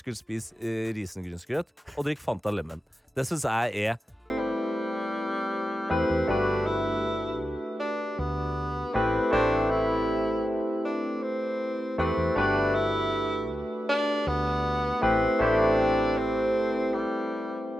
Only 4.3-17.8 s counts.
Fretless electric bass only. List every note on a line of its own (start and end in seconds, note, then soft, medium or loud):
4.39 4.51 G1 loud
5.91 6.03 E2 medium
6.10 6.22 E2 medium
6.29 7.43 G1 loud
7.43 7.55 D2 loud
8.19 8.83 D2 medium
8.95 9.18 A1 loud
9.33 10.47 A1 loud
10.47 10.58 G1 loud
11.98 12.10 E2 medium
12.17 12.29 E2 medium
12.36 13.50 G1 loud
13.50 13.62 D2 loud
14.27 14.91 D2 medium
15.03 15.26 A1 loud
15.40 16.54 A1 loud
16.54 16.92 G1 loud
16.92 17.04 A1 loud